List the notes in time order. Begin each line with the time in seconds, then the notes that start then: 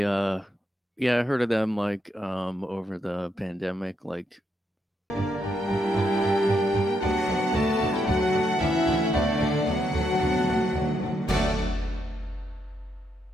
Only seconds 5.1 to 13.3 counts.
Already playing: G2 D3 A#3 D4 A#4 D5
5.15 G2 A#3 A#4 D5
5.41 G2 G3 D4 G4 A#4 D5 G5
5.69 G2 E4 A#4 D5
5.95 G2 A#4 D5
6.22 G2 A#4 D5
6.48 G2 D4 A#4 D5
6.74 G2 A#3 A#4 D5
7.00 D2 A2 D3 F#3 A3 B3 D4 F#4 D5 F#5
7.09 D3
7.16 D3
7.24 D3
7.28 D2 D3 D5 F#5
7.38 D3
7.46 D3
7.52 D2 D3 A3 F#4 A4 D5 F#5 A5
7.68 D3
7.81 D2 D3 D5 F#5
7.91 D3 G3 E4 G5
7.97 D3 G4
8.06 D2 D3 F#3 A3 D4 F#4 D5 F#5
8.20 D3
8.29 D3
8.33 D2 D3 A3 D5 F#5
8.43 D3
8.49 D3
8.56 D3 C#4 E5
8.60 D2 D3 E3 B3 E4 D5 E5 F#5
8.72 D3
8.80 D3
8.87 D2 D3 A3 D5 F#5
8.95 D3
9.02 D3
9.08 D3
9.12 D2 D3 A3 B3 D4 D5 F#5
9.17 D3
9.24 D3
9.31 D3
9.38 D2 D3 A3 D5 F#5
9.46 D3
9.54 D3
9.61 D3
9.66 D2 D3 F#3 B3 D4 F#4 D5 F#5
9.75 D3
9.83 D3
9.90 D2 D3 A3 D5 F#5
9.98 D3
10.06 D3
10.14 D3
10.19 D2 D3 B3 D5 F#5
10.29 D3
10.36 D3
10.44 D2 D3 D5 F#5
10.48 D3 A3
10.59 D3
10.67 D3
10.74 D2 D3 F#3 D5 F#5
10.81 D3
10.90 D3
10.97 D3
11.02 D2 D3 D5 F#5
11.12 D3
11.21 D3
11.28 D2 A2 D3 F#3 A3 D4 F#4 A4 D5 F#5, concert bass drum, crash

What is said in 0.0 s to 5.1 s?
uh yeah, I heard of them like um over the pandemic like